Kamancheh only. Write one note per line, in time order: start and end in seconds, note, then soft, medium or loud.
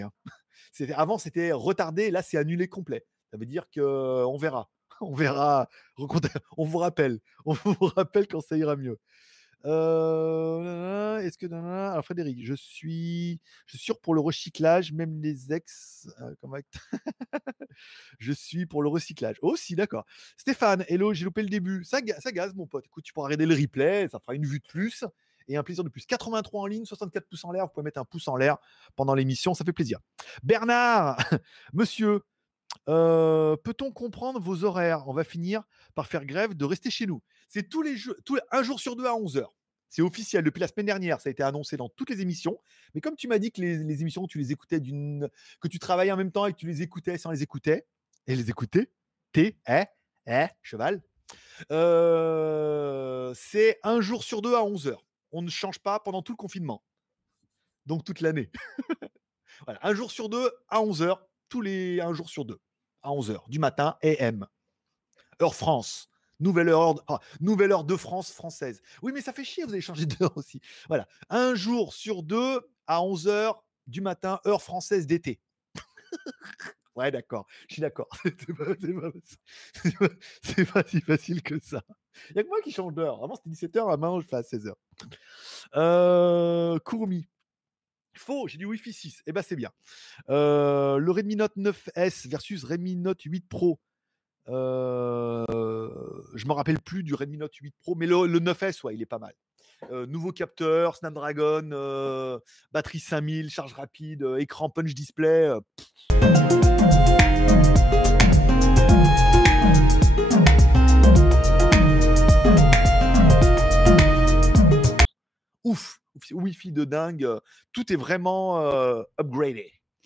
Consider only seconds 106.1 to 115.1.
106.63 107.49 F5 loud
107.48 107.78 D#5 medium
107.76 108.33 F5 loud
108.61 110.27 G#5 loud
111.16 111.97 D#5 loud
112.01 112.60 D#5 loud
112.58 113.16 F5 loud
113.15 115.05 D#5 loud